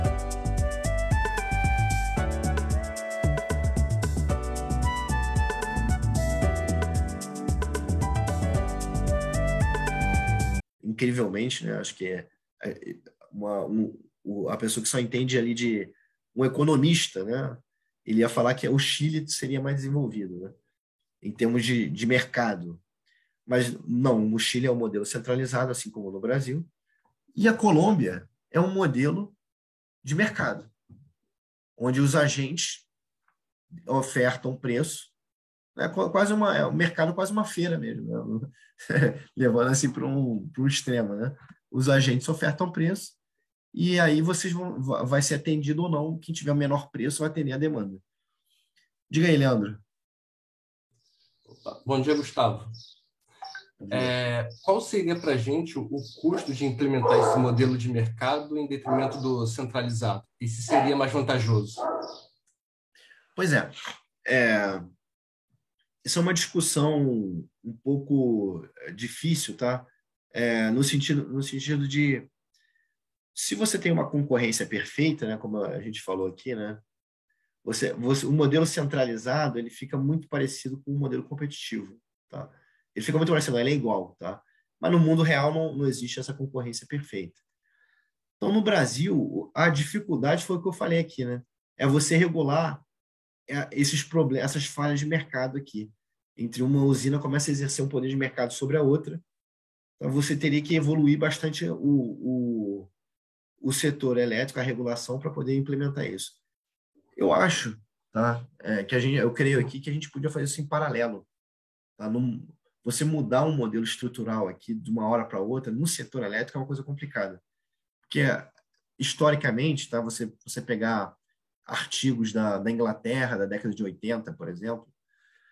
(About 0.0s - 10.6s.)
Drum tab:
HH |--------------o-|--------------o-|--------------o-|--------------o-|
SH |xxxxxxxxxxxxxxxx|xxxxxxxxxxxxxxxx|xxxxxxxxxxxxxxxx|xxxxxxxxxxxxxxxx|
SD |---------rr-----|---r-----rr---r-|---------rr-----|---r-----rr---r-|
T2 |-------------o--|-------------o--|-------------o--|-------------o--|
BD |o---o---o---o---|o---o---o--oo---|o---o---o---o---|o---o---o---o---|

HH |--------------o-|
SH |xxxxxxxxxxxxxxxx|
SD |---------rr-----|
T2 |-------------o--|
BD |o---o---o---o---|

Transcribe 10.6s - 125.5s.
incrivelmente, né? Acho que é, é uma, um, a pessoa que só entende ali de um economista, né? Ele ia falar que o Chile seria mais desenvolvido, né? em termos de, de mercado. Mas não, o Chile é um modelo centralizado, assim como no Brasil, e a Colômbia é um modelo de mercado, onde os agentes ofertam preço, é quase uma, é um mercado quase uma feira mesmo, né? levando assim para um, um extremo, né? Os agentes ofertam preço e aí vocês vão, vai ser atendido ou não, quem tiver o menor preço vai atender a demanda. Diga aí, Leandro. Bom dia, Gustavo. É, qual seria para a gente o custo de implementar esse modelo de mercado em detrimento do centralizado? E se seria mais vantajoso? Pois é. é essa é uma discussão um pouco é, difícil, tá? É, no, sentido, no sentido de se você tem uma concorrência perfeita, né, como a gente falou aqui, né, você, você, o modelo centralizado ele fica muito parecido com o modelo competitivo. Tá? Ele fica muito parecendo, ele é igual, tá? Mas no mundo real não, não existe essa concorrência perfeita. Então, no Brasil, a dificuldade foi o que eu falei aqui, né? É você regular é, esses problemas, essas falhas de mercado aqui. Entre uma usina começa a exercer um poder de mercado sobre a outra, então você teria que evoluir bastante o, o, o setor elétrico, a regulação, para poder implementar isso. Eu acho tá, é, que a gente, eu creio aqui que a gente podia fazer isso em paralelo. Tá? Num, você mudar um modelo estrutural aqui de uma hora para outra no setor elétrico é uma coisa complicada. Porque, historicamente, tá, você, você pegar artigos da, da Inglaterra da década de 80, por exemplo,